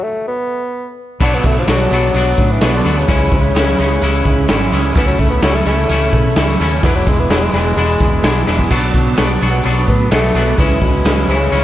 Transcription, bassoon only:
0.03 A3
0.28 B3
1.22 D4
1.34 B3
1.46 A3
1.59 F#3
2.52 E3
2.75 D3
2.98 C#3
3.34 C#3
4.97 B3
5.07 F#3
5.20 A3
5.31 B3
5.43 F#3
5.54 A3
5.67 A3
6.84 B3
6.96 F#3
7.08 G#3
7.20 B3
7.32 F#3
7.42 G#3
7.54 G#3
9.89 B3
10.12 A3
10.59 E3
10.81 B2
11.29 C#3

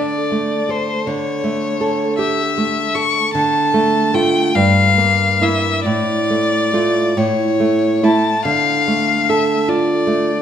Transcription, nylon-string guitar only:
Already playing: D3 D4 A4
0.32 A3
0.69 A4
1.07 D3
1.44 A3
1.81 A4
2.19 G4
2.58 A3
2.95 A4
3.35 D3
3.74 A3
4.14 A3 F4
4.55 G2
4.98 A#3
5.41 A#3 E4
5.86 A2
6.30 A3
6.74 A3 F4
7.17 A2
7.60 A3
8.03 A3 E4
8.45 D3
8.88 A3
9.30 A4
9.68 F4
10.07 A3

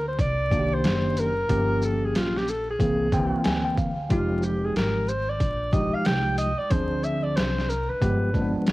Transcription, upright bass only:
Already playing: D2
0.19 C2
0.84 F#1
1.50 G1
2.15 A#1
2.80 C2
3.33 muted upright bass stroke
3.45 D2
4.11 F1
4.76 G#1
5.41 A#1
5.94 muted upright bass stroke
6.06 C2
6.60 muted upright bass stroke
6.71 D2
7.37 C2
7.90 muted upright bass stroke
8.02 G1
8.55 muted upright bass stroke
8.68 B1

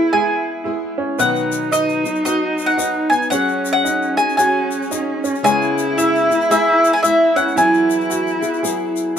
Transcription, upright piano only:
Already playing: E4
0.12 G#4
0.64 E4
0.98 C#4
1.18 B3
1.71 D#4
2.25 F#4
2.78 D#4
3.11 B3
3.32 C#4
3.84 D#4
4.38 F#4
4.91 D#4
5.24 C#4
5.45 C#4
5.98 E4
6.51 G#4
7.04 E4
7.36 C#4
7.56 E4
8.10 F#4
8.63 G#4

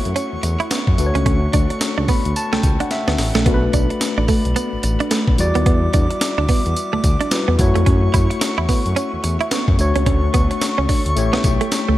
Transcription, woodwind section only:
Already playing: A4 E5 F#5 C#6
0.99 D4
3.46 D5 B5
5.39 G3 E5 D6
7.59 A4 E5 F#5 C#6
9.79 D4 A4 F#5 C#6
11.17 E5 G5

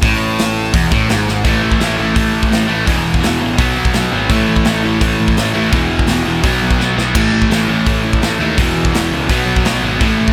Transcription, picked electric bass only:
0.03 A1
0.74 E1
0.92 A1
1.09 G#1
1.45 A1
1.63 A1
1.81 A1
1.99 A1
2.16 A1
2.34 A1
2.52 A1
2.70 A1
2.88 E1
3.05 E1
3.23 E1
3.42 A1
3.58 B1
3.76 B1
3.95 B1
4.12 G#1
4.30 A1
4.48 A1
4.67 A1
4.84 A1
5.02 A1
5.20 A1
5.38 A1
5.55 A1
5.73 E1
5.90 E1
6.07 E1
6.26 E1
6.44 B1
6.62 B1
6.79 B1
6.97 B1
7.15 A1
7.33 A1
7.50 A1
7.69 A1
7.87 A1
8.05 A1
8.22 A1
8.39 D#2
8.58 E1
8.76 E1
8.94 E1
9.12 C#2
9.30 B1
9.46 B1
9.64 B1
9.83 G#1
10.01 A1
10.19 A1

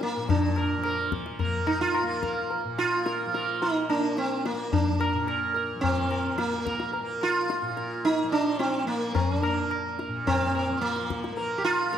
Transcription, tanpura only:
Already playing: A#2 F3 A#3
0.17 A#2
0.78 F3
1.41 A#3
2.03 A#3
2.65 A#2
3.27 F3
3.89 A#3
4.52 A#3
5.13 A#2
5.75 F3
6.38 A#3
7.00 A#3
7.62 A#2
8.23 F3
8.84 A#3
9.46 A#3
10.08 A#2
10.70 F3
11.32 A#3
11.93 A#3

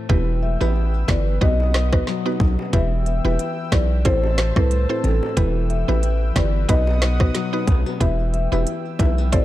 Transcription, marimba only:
0.43 E5
1.09 D5
1.42 D#5
2.73 E5
3.06 E5
3.25 E5
3.72 D5
4.05 C5
4.57 B4
5.04 A4
5.70 E5
6.36 D5
6.69 D#5
8.01 E5
8.34 E5
8.52 E5
9.00 E5
9.33 D5

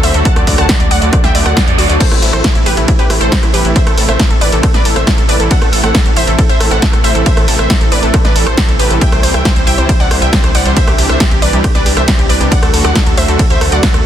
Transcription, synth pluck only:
0.03 C5 E5
0.15 A4
0.25 F#5 A5
0.36 D5
0.47 D5
0.58 F#5 A5
0.69 D5
0.80 D5
0.91 D5 F#5
1.02 D5
1.13 D5
1.24 E5 G5
1.35 D5
1.46 D5 F#5
1.57 D5
1.67 D5
1.78 F#4 D5
1.89 D5
2.00 A4 C5
2.11 E4
2.22 E4
2.33 A4 C5
2.44 E4
2.55 E4
2.66 G4 B4
2.77 E4
2.88 E4
2.99 G4 B4
3.10 E4
3.21 A4 C5
3.31 E4
3.43 E4
3.54 G4 B4
3.65 E4
3.76 C5 E5
3.87 A4
3.98 A4
4.09 C5 E5
4.20 A4
4.30 A4
4.41 B4 D5
4.52 A4
4.63 A4
4.74 B4 D5
4.85 A4
4.96 C5 E5
5.07 A4
5.18 A4
5.29 B4 D5
5.40 A4
5.51 A4 F#5
5.62 A4
5.72 A4
5.83 A4 F#5
5.94 A4
6.06 A4
6.17 C5 E5
6.27 A4
6.38 A4
6.49 C5 E5
6.60 A4
6.71 A4 F#5
6.82 A4
6.93 A4
7.04 C5 E5
7.15 A4
7.26 C5 E5
7.37 A4
7.48 A4
7.59 C5 E5
7.70 A4
7.81 A4
7.92 B4 D5
8.03 A4
8.14 A4
8.25 B4 D5
8.36 A4
8.46 A4 C5
8.68 A4
8.79 G4 B4
8.90 A4
9.01 E5 G5
9.12 C5
9.23 C5
9.34 E5 G5
9.45 C5
9.56 C5
9.67 E5 G5
9.78 C5
9.89 C5
10.00 D5 F#5
10.11 C5
10.22 E5 G5
10.44 C5
10.55 D5 F#5
10.66 C5
10.77 C5 E5
10.88 G4
10.99 G4
11.10 C5 E5
11.20 G4
11.31 G4
11.42 B4 D5
11.53 G4
11.64 G4
11.75 B4 D5
11.86 G4
11.97 C5 E5
12.08 G4
12.19 G4
12.29 B4 D5
12.40 G4
12.51 D5 F#5
12.62 A4
12.73 A4
12.84 D5 F#5
12.96 A4
13.07 A4
13.17 C5 E5
13.28 A4
13.40 A4
13.50 C5 E5
13.61 A4
13.72 D5 F#5
13.94 A4

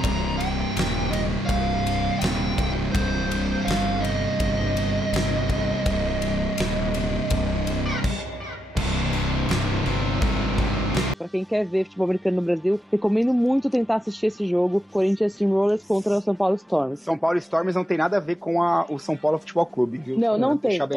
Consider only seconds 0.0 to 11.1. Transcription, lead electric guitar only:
Already playing: A#5
0.38 G5
1.11 D#5
1.46 F5
2.19 G5
2.92 C5
3.65 F5
4.00 D#5

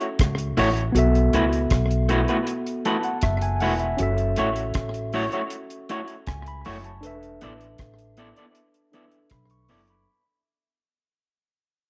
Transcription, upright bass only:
0.20 C#2
0.57 A1
0.95 B1
1.33 C#2
1.71 B1
3.23 F#1
3.62 E1
4.00 F#1
4.38 A1
4.75 A1
6.28 C#2
6.66 F#1
7.04 E1
7.43 A1
7.80 A1
9.31 B1
9.71 F#1

